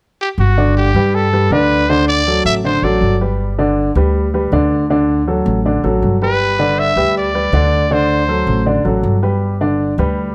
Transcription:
0.21 G4
0.38 G1 F#4
0.57 D3 D4 D5
0.77 G4
0.94 G2 G3 G4 B4
1.15 A4
1.33 G3 G4 B4
1.51 D2 D3 D4 B4 D5
1.89 D3 D4 C5 D5
2.08 D5
2.27 F#3 F#4 A4
2.45 A1 E5
2.64 D3 D4 C5 D5
2.82 A1 F#3 F#4 A4 D5
3.01 G1
3.21 G3 G4 B4
3.58 D3 D4 D5
3.95 D2 G3 G4 B4
4.34 G3 G4 B4
4.52 D2 D3 D4 D5
4.90 D3 D4 D5
5.27 F#3 F#4 A4
5.46 A1
5.65 D3 D4 D5
5.84 A1 F#3 F#4 A4
6.02 G1
6.22 G3 G4 B4
6.59 D3 D4 D5
6.79 E5
6.96 D2 G3 G4 B4
7.17 D5
7.34 G3 G4 B4
7.53 D2 D3 D4 D5
7.91 D3 D4 C5 D5
8.28 F#3 F#4 A4
8.47 A1
8.66 D3 D4 D5
8.85 A1 F#3 F#4 A4
9.03 G1
9.22 G3 G4 B4
9.61 D3 D4 D5
9.98 D2 G3 G4 B4

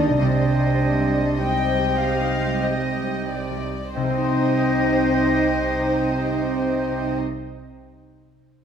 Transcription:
Already playing: D#2 D#3 G3 A#3 D4 D#4 G4 A#4 D5 D#5
0.20 C2 C3 G3 D4 C5 D5 D#5 G5
0.59 G3
1.00 C4
1.38 C4 D#4 C5 D#5 G5
1.79 G4
1.98 F5
2.21 D#4
2.62 G4 D#5
3.07 D#4
3.29 D5
3.51 G3
3.93 C2 C3 C4 D#4 C5 D#5 G5
4.03 G3
4.10 C4
4.17 D#4
4.24 C5

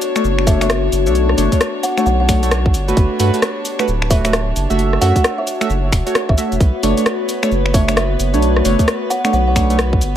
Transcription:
Already playing: B3 D4 F#4 C#5
0.01 open hi-hat, cabasa
0.16 A3 D4 C#5, finger snap, cabasa
0.24 F#1, cabasa
0.39 finger snap
0.47 A3 D4 C#5 E5, kick, open hi-hat, cabasa
0.61 A3 D4 C#5 E5, finger snap, closed hi-hat, cabasa
0.70 E5, cross-stick, closed hi-hat, cabasa
0.92 F#1, open hi-hat, cabasa
1.06 B1 A3 D4 C#5, closed hi-hat, cabasa
1.15 closed hi-hat, cabasa
1.29 cross-stick
1.38 F#1 A3 D4 C#5, open hi-hat, cabasa
1.52 A3 D4 C#5, kick, closed hi-hat, cabasa
1.61 cross-stick, closed hi-hat, cabasa
1.83 F#5, open hi-hat, cabasa
1.97 A3 D4 C#5 F#5, finger snap, cabasa
2.06 B1 F#5, cabasa
2.20 F#5
2.29 A3 D4 C#5, finger snap, kick, open hi-hat, cabasa
2.43 A3 D4 C#5, closed hi-hat, cabasa
2.51 cross-stick, closed hi-hat, cabasa
2.66 kick
2.74 G1 G4, open hi-hat, cabasa
2.88 A3 F#4 B4, closed hi-hat, cabasa
2.94 G1 A5, kick, closed hi-hat, cabasa
3.20 G2 A3 F#4 B4, open hi-hat, cabasa
3.34 A3 F#4 B4, closed hi-hat, cabasa
3.42 cross-stick, closed hi-hat, cabasa
3.65 open hi-hat, cabasa
3.79 A3 F#4 B4, finger snap, cabasa
3.88 D1, cabasa
4.02 finger snap
4.10 A3 F#4 B4 E5, kick, open hi-hat, cabasa
4.25 A3 F#4 B4 E5, finger snap, closed hi-hat, cabasa
4.33 E5, cross-stick, closed hi-hat, cabasa
4.56 F#1 F#4, open hi-hat, cabasa
4.70 F#1 A3 F#4 E5, closed hi-hat, cabasa
4.79 closed hi-hat, cabasa
4.93 cross-stick
5.01 F#2 A3 F#4 E5 F#5, open hi-hat, cabasa
5.15 A3 F#4 C#5 E5, kick, closed hi-hat, cabasa
5.24 cross-stick, closed hi-hat, cabasa
5.38 E5
5.47 F#5, open hi-hat, cabasa
5.61 A3 F#4 E5, finger snap, cabasa
5.70 F#1, cabasa
5.92 E1, finger snap, kick, open hi-hat, cabasa
6.06 A3 F#4 C#5, closed hi-hat, cabasa
6.15 cross-stick, closed hi-hat, cabasa
6.29 A1 E5, kick
6.38 A3 F#4 E5, open hi-hat, cabasa
6.52 E1, closed hi-hat, cabasa
6.60 B1 B3 B4, kick, closed hi-hat, cabasa
6.83 F#1 A3 D4 C#5, open hi-hat, cabasa
6.97 A3 D4 C#5, closed hi-hat, cabasa
7.06 cross-stick, closed hi-hat, cabasa
7.29 open hi-hat, cabasa
7.43 A3 D4 C#5, finger snap, cabasa
7.51 F#1, cabasa
7.66 finger snap
7.74 A3 D4 C#5 E5, kick, open hi-hat, cabasa
7.88 A3 D4 C#5 E5, finger snap, closed hi-hat, cabasa
7.96 E5, cross-stick, closed hi-hat, cabasa
8.19 F#1, open hi-hat, cabasa
8.34 B1 A3 D4 C#5, closed hi-hat, cabasa
8.42 closed hi-hat, cabasa
8.56 cross-stick
8.65 F#1 A3 D4 C#5, open hi-hat, cabasa
8.79 A3 D4 C#5, kick, closed hi-hat, cabasa
8.88 cross-stick, closed hi-hat, cabasa
9.10 F#5, open hi-hat, cabasa
9.24 A3 D4 C#5 F#5, finger snap, cabasa
9.33 B1 F#5, cabasa
9.47 F#5
9.56 A3 D4 C#5, finger snap, kick, open hi-hat, cabasa
9.70 A3 D4 C#5, closed hi-hat, cabasa
9.79 cross-stick, closed hi-hat, cabasa
9.93 kick
10.01 G1, open hi-hat, cabasa

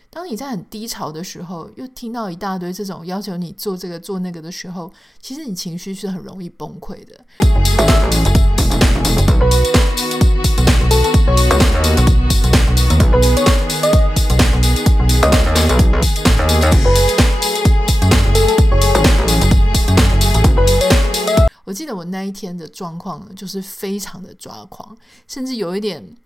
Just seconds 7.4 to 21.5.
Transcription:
Already playing: F#3 A3 G#4
7.42 kick, closed hi-hat, tambourine
7.55 F#1
7.65 open hi-hat, tambourine
7.79 G#1 E5, closed hi-hat, tambourine
7.88 E5, kick, snare, closed hi-hat, tambourine
8.02 A1
8.12 open hi-hat, tambourine
8.25 F#1, closed hi-hat, tambourine
8.35 kick, closed hi-hat, tambourine
8.58 E1, kick, open hi-hat, tambourine
8.71 E1, closed hi-hat, tambourine
8.81 kick, snare, closed hi-hat, tambourine
9.05 E1, open hi-hat, tambourine
9.18 F#1, closed hi-hat, tambourine
9.28 B1 D#3 B3 F#4, kick, closed hi-hat, tambourine
9.41 B1 B4
9.51 open hi-hat, tambourine
9.65 closed hi-hat, tambourine
9.74 kick, snare, closed hi-hat, tambourine
9.97 open hi-hat, tambourine
10.11 closed hi-hat, tambourine
10.21 kick, closed hi-hat, tambourine
10.44 kick, open hi-hat, tambourine
10.58 B1, closed hi-hat, tambourine
10.67 kick, snare, closed hi-hat, tambourine
10.81 B1
10.91 A4, open hi-hat, tambourine
11.04 A4, closed hi-hat, tambourine
11.14 kick, closed hi-hat, tambourine
11.27 B1 C#5
11.37 open hi-hat, tambourine
11.51 C#2, closed hi-hat, tambourine
11.60 kick, snare, closed hi-hat, tambourine
11.74 D#2
11.84 open hi-hat, tambourine
11.97 B1, closed hi-hat, tambourine
12.07 kick, closed hi-hat, tambourine
12.30 kick, open hi-hat, tambourine
12.44 B1, closed hi-hat, tambourine
12.53 kick, snare, closed hi-hat, tambourine
12.67 B1
12.77 open hi-hat, tambourine
12.90 D#2, closed hi-hat, tambourine
13.00 B1 G#4, kick, closed hi-hat, tambourine
13.13 B1 B4
13.22 open hi-hat, tambourine
13.37 C#5, closed hi-hat, tambourine
13.46 C#5, kick, snare, closed hi-hat, tambourine
13.70 open hi-hat, tambourine
13.83 D#5, closed hi-hat, tambourine
13.93 kick, closed hi-hat, tambourine
14.16 kick, open hi-hat, tambourine
14.30 B1, closed hi-hat, tambourine
14.39 kick, snare, closed hi-hat, tambourine
14.53 B1
14.63 open hi-hat, tambourine
14.76 closed hi-hat, tambourine
14.86 kick, closed hi-hat, tambourine
15.00 B1
15.09 open hi-hat, tambourine
15.23 C#2 D#5, closed hi-hat, tambourine
15.32 D#5, kick, snare, closed hi-hat, tambourine
15.46 D#2
15.55 snare, open hi-hat, tambourine
15.69 B1, closed hi-hat, tambourine
15.79 kick, closed hi-hat, tambourine
16.02 kick, open hi-hat, tambourine
16.16 closed hi-hat, tambourine
16.25 A1, kick, snare, closed hi-hat, tambourine
16.39 D#2
16.49 open hi-hat, tambourine
16.61 closed hi-hat, tambourine
16.71 F#1 F#3 A3, kick, closed hi-hat, crash, tambourine
16.86 F#1 B4
16.95 open hi-hat, tambourine
17.08 closed hi-hat, tambourine
17.18 kick, snare, closed hi-hat, tambourine
17.42 open hi-hat, tambourine
17.55 closed hi-hat, tambourine
17.65 kick, closed hi-hat, tambourine
17.88 kick, open hi-hat, tambourine
18.02 F#2, closed hi-hat, tambourine
18.11 kick, snare, closed hi-hat, tambourine
18.25 F#1
18.35 A4, open hi-hat, tambourine
18.48 A4, closed hi-hat, tambourine
18.58 kick, closed hi-hat, tambourine
18.72 F#1 C#5
18.82 open hi-hat, tambourine
18.95 G#1, closed hi-hat, tambourine
19.04 kick, snare, closed hi-hat, tambourine
19.18 A1
19.28 open hi-hat, tambourine
19.41 F#1, closed hi-hat, tambourine
19.51 kick, closed hi-hat, tambourine
19.74 kick, open hi-hat, tambourine
19.88 F#2, closed hi-hat, tambourine
19.97 kick, snare, closed hi-hat, tambourine
20.11 F#1
20.21 open hi-hat, tambourine
20.34 A1, closed hi-hat, tambourine
20.44 F#1, kick, closed hi-hat, tambourine
20.58 F#1 B4
20.67 open hi-hat, tambourine
20.81 C#5, closed hi-hat, tambourine
20.90 C#5, kick, snare, closed hi-hat
21.14 open hi-hat, tambourine
21.27 E5, closed hi-hat, tambourine
21.37 kick, closed hi-hat, tambourine

